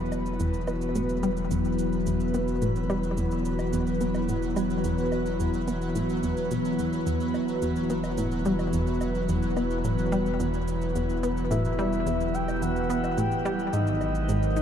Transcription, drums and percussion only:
0.12 cabasa, low woodblock
0.26 cabasa
0.40 cabasa
0.54 cabasa
0.67 cabasa, low woodblock
0.81 cabasa
0.95 cabasa
1.09 cabasa
1.23 cabasa
1.37 cabasa
1.51 cabasa
1.65 cabasa
1.79 cabasa
1.93 cabasa
2.06 cabasa
2.20 cabasa
2.34 cabasa
2.48 cabasa
2.62 cabasa
2.76 cabasa
2.90 cabasa, low woodblock
3.03 cabasa
3.17 cabasa
3.31 cabasa
3.45 cabasa
3.59 cabasa, low woodblock
3.73 cabasa
3.87 cabasa
4.01 cabasa
4.15 cabasa, low woodblock
4.29 cabasa
4.42 cabasa
4.56 cabasa, low woodblock
4.70 cabasa
4.84 cabasa
4.98 cabasa
5.12 cabasa, low woodblock
5.26 cabasa
5.40 cabasa
5.54 cabasa
5.68 cabasa
5.81 cabasa
5.95 cabasa
6.09 cabasa
6.23 cabasa
6.37 cabasa
6.51 cabasa
6.65 cabasa
6.79 cabasa
6.93 cabasa
7.07 cabasa
7.20 cabasa
7.34 cabasa, low woodblock
7.48 cabasa
7.62 cabasa
7.76 cabasa
7.90 cabasa
8.04 cabasa, low woodblock
8.18 cabasa
8.31 cabasa
8.45 cabasa
8.59 cabasa, low woodblock
8.73 cabasa
8.87 cabasa
9.01 cabasa, low woodblock
9.15 cabasa
9.29 cabasa
9.43 cabasa
9.57 cabasa, low woodblock
9.71 cabasa
9.84 cabasa
9.98 cabasa
10.12 cabasa
10.26 cabasa
10.40 cabasa
10.54 cabasa
10.68 cabasa
10.82 cabasa
10.96 cabasa
11.09 cabasa
11.23 cabasa
11.37 cabasa
11.51 cabasa
11.65 cabasa
11.79 cabasa, low woodblock
11.93 cabasa
12.07 cabasa
12.21 cabasa
12.34 cabasa
12.48 cabasa, low woodblock
12.62 cabasa
12.76 cabasa
12.90 cabasa
13.04 cabasa, low woodblock
13.18 cabasa
13.32 cabasa
13.46 cabasa, low woodblock
13.59 cabasa
13.73 cabasa
13.87 cabasa
14.01 cabasa, low woodblock
14.15 cabasa
14.29 cabasa
14.43 cabasa
14.56 cabasa

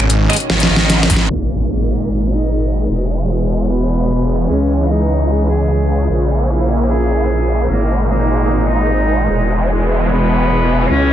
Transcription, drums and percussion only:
0.00 finger snap
0.10 closed hi-hat
0.30 finger snap, closed hi-hat
0.33 closed hi-hat
0.36 closed hi-hat
0.40 closed hi-hat
0.50 snare
0.60 snare, closed hi-hat
0.76 snare
0.90 snare, closed hi-hat
1.03 snare
1.10 kick, open hi-hat
1.16 snare

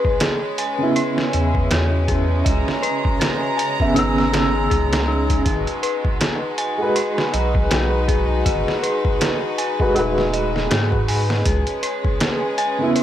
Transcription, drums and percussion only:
0.05 kick
0.20 snare, closed hi-hat
0.58 closed hi-hat
0.96 closed hi-hat
1.18 snare
1.33 closed hi-hat
1.55 kick
1.71 snare, closed hi-hat
2.08 kick, closed hi-hat
2.46 kick, closed hi-hat
2.68 snare
2.83 closed hi-hat
3.05 kick
3.21 snare, closed hi-hat
3.59 closed hi-hat
3.80 kick
3.96 closed hi-hat
4.18 snare
4.34 snare, closed hi-hat
4.71 kick, closed hi-hat
4.93 snare, closed hi-hat
5.30 kick, closed hi-hat
5.46 kick, closed hi-hat
5.67 closed hi-hat
5.83 closed hi-hat
6.05 kick
6.21 snare, closed hi-hat
6.58 closed hi-hat
6.96 closed hi-hat
7.18 snare
7.34 closed hi-hat
7.55 kick
7.71 snare, closed hi-hat
8.08 kick, closed hi-hat
8.46 kick, closed hi-hat
8.68 snare
8.84 closed hi-hat
9.05 kick
9.21 snare, closed hi-hat
9.58 closed hi-hat
9.80 kick
9.96 closed hi-hat
10.18 snare
10.34 closed hi-hat
10.56 snare
10.71 snare, closed hi-hat
10.92 kick
11.08 open hi-hat
11.30 snare
11.45 kick, closed hi-hat
11.67 closed hi-hat
11.83 closed hi-hat
12.05 kick
12.20 snare, closed hi-hat
12.58 closed hi-hat
12.96 closed hi-hat

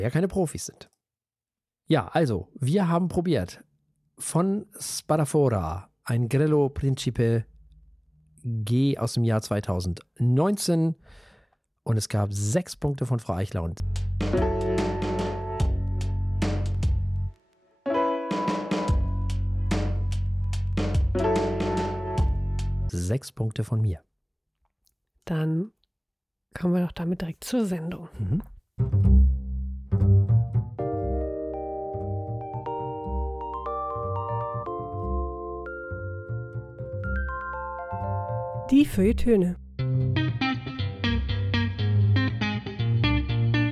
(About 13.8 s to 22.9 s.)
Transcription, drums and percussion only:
13.96 closed hi-hat
14.21 snare
14.37 kick, closed hi-hat
14.61 closed hi-hat
14.78 snare, closed hi-hat
15.02 snare
15.19 snare, closed hi-hat
15.60 kick, closed hi-hat
16.01 closed hi-hat
16.42 snare, closed hi-hat
16.66 closed hi-hat
16.83 kick, closed hi-hat
18.31 snare
18.48 snare
18.71 snare
18.88 kick, closed hi-hat
19.30 closed hi-hat
19.71 snare, closed hi-hat
20.12 closed hi-hat
20.53 closed hi-hat
20.77 snare
20.94 kick, closed hi-hat
21.19 closed hi-hat
21.36 snare, closed hi-hat
21.60 snare
21.77 snare, closed hi-hat
22.18 kick, closed hi-hat
22.59 closed hi-hat

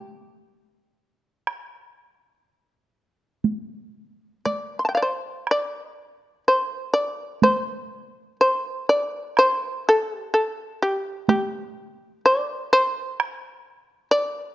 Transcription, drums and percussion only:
1.47 taiko rim
3.44 taiko high
4.46 taiko high
5.47 taiko rim
7.42 taiko high
9.37 taiko rim
11.28 taiko high
13.20 taiko rim

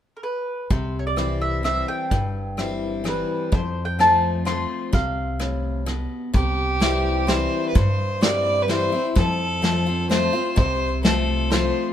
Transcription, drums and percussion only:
0.71 kick
1.17 cross-stick
1.64 cross-stick
2.11 kick
2.58 cross-stick
3.05 cross-stick
3.52 kick
3.99 cross-stick
4.46 cross-stick
4.93 kick
5.40 cross-stick
5.87 cross-stick
6.34 kick, closed hi-hat
6.81 snare, closed hi-hat
7.28 snare, closed hi-hat
7.75 kick, closed hi-hat
8.22 snare, closed hi-hat
8.69 snare, closed hi-hat
9.16 kick, closed hi-hat
9.64 snare, closed hi-hat
10.11 snare, closed hi-hat
10.57 kick, closed hi-hat
11.05 snare, closed hi-hat
11.52 snare, closed hi-hat

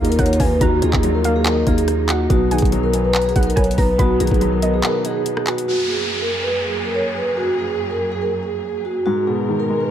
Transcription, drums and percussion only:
0.05 closed hi-hat
0.12 closed hi-hat
0.19 kick, cross-stick, closed hi-hat
0.26 closed hi-hat
0.33 closed hi-hat
0.40 kick, open hi-hat
0.61 kick, closed hi-hat
0.82 closed hi-hat
0.93 kick, clap
1.03 closed hi-hat
1.24 closed hi-hat
1.45 clap, closed hi-hat
1.67 kick, closed hi-hat
1.78 closed hi-hat
1.88 cross-stick, closed hi-hat
2.09 clap, closed hi-hat
2.30 kick, closed hi-hat
2.51 closed hi-hat
2.58 closed hi-hat
2.62 kick, closed hi-hat
2.72 closed hi-hat
2.93 closed hi-hat
3.15 clap, closed hi-hat
3.22 closed hi-hat
3.29 closed hi-hat
3.36 kick, closed hi-hat
3.43 closed hi-hat
3.50 closed hi-hat
3.57 kick, cross-stick, closed hi-hat
3.64 closed hi-hat
3.71 closed hi-hat
3.78 kick, open hi-hat
3.99 kick, closed hi-hat
4.20 closed hi-hat
4.27 closed hi-hat
4.31 kick, closed hi-hat
4.41 closed hi-hat
4.62 closed hi-hat
4.83 clap, closed hi-hat
5.05 closed hi-hat
5.26 closed hi-hat
5.37 cross-stick
5.47 clap, closed hi-hat
5.58 closed hi-hat

